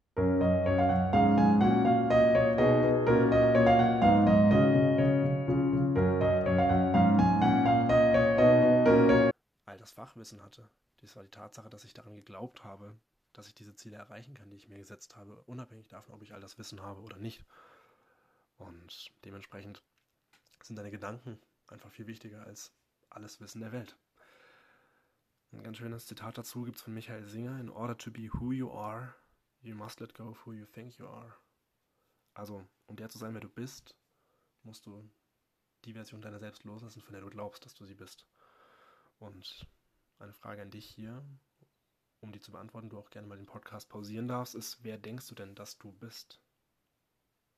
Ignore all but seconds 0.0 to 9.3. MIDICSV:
0, 0, Header, 1, 2, 480
1, 0, Start_track
1, 0, Key_signature, 6, "major"
1, 0, Tempo, 482315
1, 174, Time_signature, 3, 2, 24, 8
1, 9267, End_track
2, 0, Start_track
2, 0, Title_t, "Grand piano"
2, 0, Program_c, 0, 0
2, 165, Note_on_c, 0, 70, 63
2, 173, Note_on_c, 0, 42, 53
2, 177, Note_on_c, 0, 61, 38
2, 387, Note_off_c, 0, 70, 0
2, 396, Note_off_c, 0, 42, 0
2, 406, Note_on_c, 0, 75, 62
2, 411, Note_on_c, 0, 42, 45
2, 627, Note_off_c, 0, 75, 0
2, 647, Note_off_c, 0, 42, 0
2, 657, Note_on_c, 0, 73, 69
2, 667, Note_on_c, 0, 42, 48
2, 777, Note_off_c, 0, 73, 0
2, 782, Note_on_c, 0, 77, 65
2, 880, Note_off_c, 0, 42, 0
2, 886, Note_on_c, 0, 78, 61
2, 895, Note_on_c, 0, 42, 43
2, 899, Note_off_c, 0, 77, 0
2, 1098, Note_off_c, 0, 61, 0
2, 1125, Note_on_c, 0, 77, 77
2, 1127, Note_on_c, 0, 61, 37
2, 1128, Note_off_c, 0, 42, 0
2, 1130, Note_on_c, 0, 44, 54
2, 1130, Note_on_c, 0, 68, 38
2, 1131, Note_off_c, 0, 78, 0
2, 1359, Note_off_c, 0, 44, 0
2, 1370, Note_on_c, 0, 80, 76
2, 1371, Note_off_c, 0, 77, 0
2, 1374, Note_on_c, 0, 44, 54
2, 1516, Note_off_c, 0, 80, 0
2, 1578, Note_off_c, 0, 61, 0
2, 1580, Note_off_c, 0, 68, 0
2, 1599, Note_on_c, 0, 78, 80
2, 1605, Note_on_c, 0, 61, 43
2, 1606, Note_on_c, 0, 46, 60
2, 1608, Note_off_c, 0, 44, 0
2, 1608, Note_on_c, 0, 66, 46
2, 1823, Note_off_c, 0, 78, 0
2, 1833, Note_off_c, 0, 46, 0
2, 1841, Note_on_c, 0, 77, 67
2, 1848, Note_on_c, 0, 46, 47
2, 2085, Note_off_c, 0, 46, 0
2, 2088, Note_off_c, 0, 77, 0
2, 2094, Note_on_c, 0, 75, 93
2, 2100, Note_on_c, 0, 46, 59
2, 2329, Note_off_c, 0, 46, 0
2, 2335, Note_off_c, 0, 75, 0
2, 2337, Note_on_c, 0, 73, 76
2, 2344, Note_on_c, 0, 46, 49
2, 2481, Note_off_c, 0, 73, 0
2, 2530, Note_off_c, 0, 61, 0
2, 2531, Note_off_c, 0, 66, 0
2, 2570, Note_on_c, 0, 75, 85
2, 2571, Note_on_c, 0, 63, 50
2, 2572, Note_off_c, 0, 46, 0
2, 2572, Note_on_c, 0, 47, 70
2, 2573, Note_on_c, 0, 68, 52
2, 2804, Note_off_c, 0, 47, 0
2, 2819, Note_on_c, 0, 47, 59
2, 2858, Note_off_c, 0, 75, 0
2, 3016, Note_off_c, 0, 63, 0
2, 3018, Note_off_c, 0, 68, 0
2, 3048, Note_off_c, 0, 47, 0
2, 3051, Note_on_c, 0, 70, 87
2, 3057, Note_on_c, 0, 61, 46
2, 3057, Note_on_c, 0, 66, 49
2, 3061, Note_on_c, 0, 46, 70
2, 3194, Note_off_c, 0, 70, 0
2, 3288, Note_off_c, 0, 46, 0
2, 3302, Note_on_c, 0, 75, 87
2, 3309, Note_on_c, 0, 46, 56
2, 3511, Note_off_c, 0, 75, 0
2, 3524, Note_off_c, 0, 46, 0
2, 3530, Note_on_c, 0, 73, 82
2, 3538, Note_on_c, 0, 46, 63
2, 3647, Note_on_c, 0, 77, 87
2, 3648, Note_off_c, 0, 73, 0
2, 3762, Note_off_c, 0, 46, 0
2, 3766, Note_off_c, 0, 77, 0
2, 3772, Note_on_c, 0, 78, 74
2, 3777, Note_on_c, 0, 46, 50
2, 3967, Note_off_c, 0, 66, 0
2, 3968, Note_off_c, 0, 61, 0
2, 3984, Note_off_c, 0, 78, 0
2, 3998, Note_on_c, 0, 77, 86
2, 4002, Note_on_c, 0, 44, 60
2, 4003, Note_off_c, 0, 46, 0
2, 4003, Note_on_c, 0, 59, 47
2, 4003, Note_on_c, 0, 63, 44
2, 4144, Note_off_c, 0, 77, 0
2, 4235, Note_off_c, 0, 44, 0
2, 4246, Note_on_c, 0, 75, 78
2, 4250, Note_on_c, 0, 44, 52
2, 4453, Note_off_c, 0, 59, 0
2, 4453, Note_off_c, 0, 63, 0
2, 4464, Note_off_c, 0, 75, 0
2, 4483, Note_off_c, 0, 44, 0
2, 4486, Note_on_c, 0, 75, 85
2, 4489, Note_on_c, 0, 61, 39
2, 4490, Note_on_c, 0, 49, 59
2, 4496, Note_on_c, 0, 66, 41
2, 4704, Note_off_c, 0, 49, 0
2, 4719, Note_on_c, 0, 49, 46
2, 4944, Note_off_c, 0, 49, 0
2, 4959, Note_on_c, 0, 49, 53
2, 4959, Note_on_c, 0, 73, 62
2, 4974, Note_off_c, 0, 75, 0
2, 5194, Note_off_c, 0, 49, 0
2, 5209, Note_on_c, 0, 49, 42
2, 5424, Note_off_c, 0, 61, 0
2, 5428, Note_off_c, 0, 66, 0
2, 5437, Note_off_c, 0, 49, 0
2, 5449, Note_on_c, 0, 61, 34
2, 5449, Note_on_c, 0, 65, 37
2, 5452, Note_on_c, 0, 49, 49
2, 5685, Note_off_c, 0, 49, 0
2, 5700, Note_on_c, 0, 49, 42
2, 5701, Note_off_c, 0, 73, 0
2, 5910, Note_off_c, 0, 61, 0
2, 5910, Note_off_c, 0, 65, 0
2, 5927, Note_on_c, 0, 70, 69
2, 5931, Note_on_c, 0, 61, 42
2, 5935, Note_on_c, 0, 66, 39
2, 5936, Note_on_c, 0, 42, 59
2, 5940, Note_off_c, 0, 49, 0
2, 6172, Note_off_c, 0, 42, 0
2, 6179, Note_on_c, 0, 75, 70
2, 6182, Note_off_c, 0, 70, 0
2, 6187, Note_on_c, 0, 42, 49
2, 6329, Note_off_c, 0, 75, 0
2, 6422, Note_off_c, 0, 42, 0
2, 6429, Note_on_c, 0, 73, 74
2, 6437, Note_on_c, 0, 42, 52
2, 6553, Note_off_c, 0, 73, 0
2, 6553, Note_on_c, 0, 77, 72
2, 6655, Note_off_c, 0, 42, 0
2, 6661, Note_on_c, 0, 78, 62
2, 6670, Note_on_c, 0, 42, 49
2, 6675, Note_off_c, 0, 77, 0
2, 6866, Note_off_c, 0, 61, 0
2, 6868, Note_off_c, 0, 66, 0
2, 6906, Note_off_c, 0, 42, 0
2, 6906, Note_on_c, 0, 77, 77
2, 6909, Note_off_c, 0, 78, 0
2, 6911, Note_on_c, 0, 61, 44
2, 6913, Note_on_c, 0, 44, 61
2, 7053, Note_off_c, 0, 77, 0
2, 7139, Note_off_c, 0, 44, 0
2, 7153, Note_on_c, 0, 80, 85
2, 7154, Note_on_c, 0, 44, 53
2, 7359, Note_off_c, 0, 61, 0
2, 7380, Note_on_c, 0, 78, 89
2, 7385, Note_on_c, 0, 46, 61
2, 7387, Note_off_c, 0, 44, 0
2, 7389, Note_on_c, 0, 61, 44
2, 7394, Note_off_c, 0, 80, 0
2, 7602, Note_off_c, 0, 78, 0
2, 7609, Note_off_c, 0, 46, 0
2, 7619, Note_on_c, 0, 77, 79
2, 7624, Note_on_c, 0, 46, 52
2, 7767, Note_off_c, 0, 77, 0
2, 7854, Note_off_c, 0, 46, 0
2, 7856, Note_on_c, 0, 75, 92
2, 7868, Note_on_c, 0, 46, 60
2, 8078, Note_off_c, 0, 75, 0
2, 8096, Note_off_c, 0, 46, 0
2, 8103, Note_on_c, 0, 73, 87
2, 8111, Note_on_c, 0, 46, 55
2, 8305, Note_off_c, 0, 61, 0
2, 8341, Note_off_c, 0, 46, 0
2, 8342, Note_on_c, 0, 59, 49
2, 8343, Note_on_c, 0, 75, 89
2, 8344, Note_off_c, 0, 73, 0
2, 8345, Note_on_c, 0, 47, 74
2, 8350, Note_on_c, 0, 63, 47
2, 8568, Note_off_c, 0, 47, 0
2, 8583, Note_on_c, 0, 47, 66
2, 8782, Note_off_c, 0, 59, 0
2, 8786, Note_off_c, 0, 63, 0
2, 8811, Note_off_c, 0, 47, 0
2, 8813, Note_on_c, 0, 66, 53
2, 8814, Note_on_c, 0, 70, 97
2, 8815, Note_off_c, 0, 75, 0
2, 8819, Note_on_c, 0, 46, 70
2, 8820, Note_on_c, 0, 61, 56
2, 9038, Note_off_c, 0, 46, 0
2, 9046, Note_on_c, 0, 73, 88
2, 9052, Note_off_c, 0, 70, 0
2, 9053, Note_on_c, 0, 46, 62
2, 9256, Note_off_c, 0, 66, 0
2, 9260, Note_off_c, 0, 61, 0
2, 9267, Note_off_c, 0, 46, 0
2, 9267, Note_off_c, 0, 73, 0
2, 9267, End_track
0, 0, End_of_file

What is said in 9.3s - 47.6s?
all das Fachwissen hatte. Dies war die Tatsache, dass ich daran geglaubt habe, dass ich diese Ziele erreichen kann, die ich mir gesetzt habe, unabhängig davon, ob ich all das Wissen habe oder nicht. Und dementsprechend sind deine Gedanken einfach viel wichtiger als alles Wissen der Welt. Ein ganz schönes Zitat dazu gibt es von Michael Singer: In order to be who you are, you must let go of who you think you are. Also, um der zu sein, wer du bist, musst du die Version deiner selbst loslassen, von der du glaubst, dass du sie bist. Und eine Frage an dich hier, um die zu beantworten, du auch gerne mal den Podcast pausieren darfst, ist, wer denkst du denn, dass du bist?